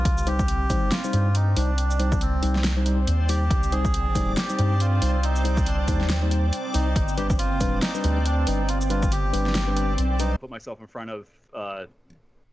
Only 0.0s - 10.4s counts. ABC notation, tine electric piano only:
X:1
M:4/4
L:1/16
Q:"Swing 16ths" 1/4=139
K:Cm
V:1 name="Tine electric piano"
z2 [G,Ec] z3 [G,Ec]2 z [G,Ec] [G,Ec] z3 [G,Ec] z | z2 [G,Ec] z3 [G,Ec]2 z [G,Ec] [G,Ec] z3 [G,Ec] z | z2 [G,Ec] z3 [G,Ec]2 z [G,Ec] [G,Ec] z3 [G,Ec] z | z2 [G,Ec] z3 [G,Ec]2 z [G,Ec] [G,Ec] z3 [G,Ec] z |
z2 [G,D=B] z3 [G,DB]2 z [G,DB] [G,DB] z3 [G,DB] z | z2 [G,D=B] z3 [G,DB]2 z [G,DB] [G,DB] z3 [G,DB] z |]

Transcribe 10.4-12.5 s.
put myself in front of uh,